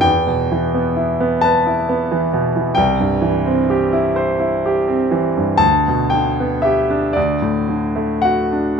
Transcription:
X:1
M:6/8
L:1/16
Q:3/8=42
K:Clyd
V:1 name="Grand piano"
g6 a6 | g4 z8 | a2 g2 e2 d4 f2 |]
V:2 name="Grand piano"
E,, B,, E, B, E B, B E B, E, B,, E, | C,, G,, E, C G E c E G C E, G,, | D,, B,, D, B, G D D,, A,, D, A, F D |]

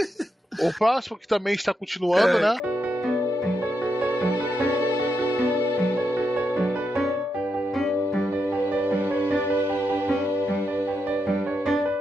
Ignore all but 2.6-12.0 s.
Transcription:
X:1
M:6/4
L:1/8
Q:1/4=153
K:Bm
V:1 name="Harp"
[Bdf]2 d2 B2 c2 f2 d2 | f2 d2 B2 c2 f2 d2 | g2 d2 B2 c2 g2 d2 | g2 d2 B2 c2 g2 d2 |]
V:2 name="Grand piano"
F F z3 c F c D B c z | F F z3 c F c D B c z | G G z3 d G d D c d B | G G z3 d G d D c d B |]
V:3 name="Alto flute"
A A A A A A A A A A A A | A A A A A A A A A A A z | B B B B B B B B B B B B | B B B B B B B B B B B z |]
V:4 name="String section"
[DA]12- | [DA]8- [DA]3 z | [DB]12- | [DB]8- [DB]3 z |]
V:5 name="Cello"
z2 B, z F, z3 F, z C z | z2 B, z F, z3 F, z C z | z2 C z G, z3 G, z D z | z2 C z G, z3 G, z D z |]
V:6 name="Bassoon" clef=bass
B,,12- | B,,12 | G,,12- | G,,12 |]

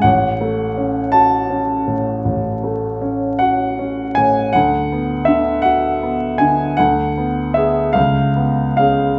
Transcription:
X:1
M:12/8
L:1/8
Q:3/8=53
K:F#m
V:1 name="Grand piano"
f3 a6 f2 g | f2 e f2 g f2 e ^e2 e |]
V:2 name="Grand piano"
A,,, A, C F C A,, A,,, A, C F C A,, | D,, B, D, F B, D, D,, B, [B,G] C,, B, [CG] |]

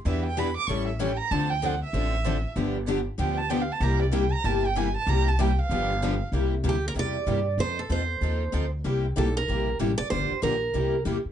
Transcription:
X:1
M:4/4
L:1/16
Q:"Swing" 1/4=191
K:Cmix
V:1 name="Violin"
e2 g2 =b2 d'2 ^c'2 e2 g2 _b2 | a2 g2 ^f2 e8- e2 | z8 g2 a2 (3g2 f2 a2 | b2 d2 g2 b2 a2 g2 _a2 =a2 |
b2 a2 g2 f8- f z | z16 | z16 | z16 |
z16 |]
V:2 name="Steel-string acoustic guitar"
z16 | z16 | z16 | z16 |
z16 | z4 G2 B2 d8 | c2 A2 c8- c2 z2 | z4 A2 B6 z2 d2 |
c4 B8 z4 |]
V:3 name="Steel-string acoustic guitar"
[E,=B,DG]2 z2 [E,B,DG]2 z2 [E,G,^CEA]2 z2 [E,G,CEA]2 z2 | [D,F,CDA]2 z2 [D,F,CDA]2 z2 [D,F,CDA]2 z2 [D,F,CDA]2 z2 | [D,F,=B,DG]2 z2 [D,F,B,DG]2 z2 [D,F,B,DG]2 z2 [D,F,B,DG]2 z2 | [C,G,B,EG]2 z2 [C,G,B,EG]2 z2 [C,G,B,EG]2 z2 [C,G,B,EG]2 z2 |
[C,G,B,EG]2 z2 [C,G,B,EG]2 z2 [D,F,=B,DG]2 z2 [D,F,B,DG]2 z2 | [C,G,B,EG]2 z2 [C,G,B,EG]2 z2 [C,G,B,EG]2 z2 [C,G,B,EG]2 z2 | [F,C_EA]2 z2 [F,CEA]2 z2 [F,CEA]2 z2 [F,CEA]2 z2 | [C,G,B,EG]2 z2 [C,G,B,EG]2 z2 [C,G,B,EG]2 z2 [C,G,B,EG]2 z2 |
[D,F,B,DG]2 z2 [D,F,B,DG]2 z2 [C,G,B,EG]2 z2 [C,G,B,EG]2 z2 |]
V:4 name="Steel-string acoustic guitar"
[E,G,DE=B]2 z2 [E,G,DEB]2 z2 [E,G,^CEA]2 z2 [E,G,CEA]2 z2 | [D,F,CDA]2 z2 [D,F,CDA]2 z2 [D,F,CDA]2 z2 [D,F,CDA]2 z2 | [D,F,=B,DG]2 z2 [D,F,B,DG]2 z2 [D,F,B,DG]2 z2 [D,F,B,DG]2 z2 | [C,G,B,EG]2 z2 [C,G,B,EG]2 z2 [C,G,B,EG]2 z2 [C,G,B,EG]2 z2 |
[C,G,B,EG]2 z2 [C,G,B,EG]2 z2 [D,F,=B,DG]2 z2 [D,F,B,DG]2 z2 | [C,G,B,EG]2 z2 [C,G,B,EG]2 z2 [C,G,B,EG]2 z2 [C,G,B,EG]2 z2 | [F,C_EA]2 z2 [F,CEA]2 z2 [F,CEA]2 z2 [F,CEA]2 z2 | [C,G,B,EG]2 z2 [C,G,B,EG]2 z2 [C,G,B,EG]2 z2 [C,G,B,EG]2 z2 |
[D,F,B,DG]2 z2 [D,F,B,DG]2 z2 [C,G,B,EG]2 z2 [C,G,B,EG]2 z2 |]
V:5 name="Upright bass" clef=bass
E,,8 A,,,8 | D,,8 A,,,8 | G,,,8 D,,8 | C,,8 G,,,8 |
C,,8 G,,,8 | C,,4 D,,4 E,,4 G,,4 | F,,4 E,,4 _E,,4 D,,4 | C,,4 =B,,,4 _B,,,4 A,,,2 z2 |
G,,,2 z2 B,,,4 C,,4 E,,2 z2 |]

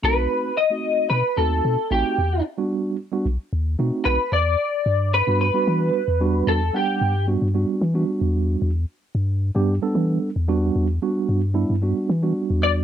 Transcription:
X:1
M:4/4
L:1/16
Q:1/4=112
K:Bphr
V:1 name="Clean electric guitar"
B4 ^d4 B2 A4 G2- | G2 z12 B2 | [K:Em] d6 B2 B8 | A2 G4 z8 z2 |
z16 | z12 z2 d2 |]
V:2 name="Tine electric piano"
[A,C^DF]3 z2 [A,CDF]3 z2 [A,CDF]3 z [A,CDF]2 | z3 [G,B,DF]3 z [G,B,DF] z4 [A,C^DF]3 z | [K:Em] z6 z [G,B,DF] z [G,B,DF]3 z2 [G,B,DF]2- | [G,B,DF] z [G,B,Df]3 z [G,B,DF] z [G,B,DF]2 z [G,B,DF]4- [G,B,DF]- |
[G,B,DF] z6 [G,B,DG] z [G,B,DA]3 z2 [G,B,DF]2- | [G,B,DF] z [G,B,DF]3 z [G,B,DE] z [G,B,DF]2 z [G,B,DF]4- [G,B,DF] |]
V:3 name="Sub bass" clef=bass
B,,,2 z6 B,, z ^D,,2 B,, z A,,, z | E,,2 z6 B,,, z ^D,,2 B,, z B,,, z | [K:Em] E,,2 z2 G,,3 G,,2 z E,2 z E,,3 | E,,2 z2 G,,3 G,,2 z E,2 z E,,3 |
E,,2 z2 G,,3 G,,2 z E,2 z E,,3 | E,,2 z2 G,,3 G,,2 z E,2 z E,,3 |]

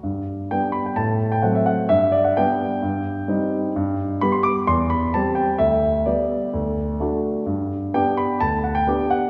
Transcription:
X:1
M:4/4
L:1/16
Q:1/4=128
K:G
V:1 name="Grand piano"
z4 g2 b g a3 g f e f2 | e2 d f g8- g2 z2 | z4 b c' d'2 c'2 b2 a2 g2 | e4 d8 z4 |
z4 g2 b2 a2 f g3 f2 |]
V:2 name="Grand piano"
G,,4 [G,B,D]4 A,,4 [F,A,C]4 | G,,4 [G,B,D]4 G,,4 [G,C_E]4 | G,,4 [G,B,G]4 E,,4 [G,CG]4 | D,,4 [G,B,G]4 D,,4 [A,DF]4 |
G,,4 [B,DG]4 D,,4 [B,DG]4 |]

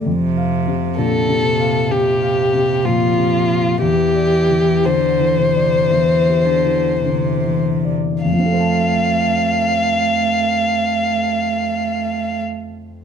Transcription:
X:1
M:4/4
L:1/8
Q:1/4=55
K:F
V:1 name="Violin"
z2 A2 G2 F2 | G2 c4- c z | f8 |]
V:2 name="Grand piano" clef=bass
(3F,, f C, (3B,, C, f (3C, f C, (3B,, C, f | (3E,, d E, (3D, E, d (3E,, G E, (3D, E, d | [F,,F,CAca]8 |]
V:3 name="Cello" clef=bass
C,2 D, C, C,2 F,2 | E,2 D, C, E, D, C,2 | A,8 |]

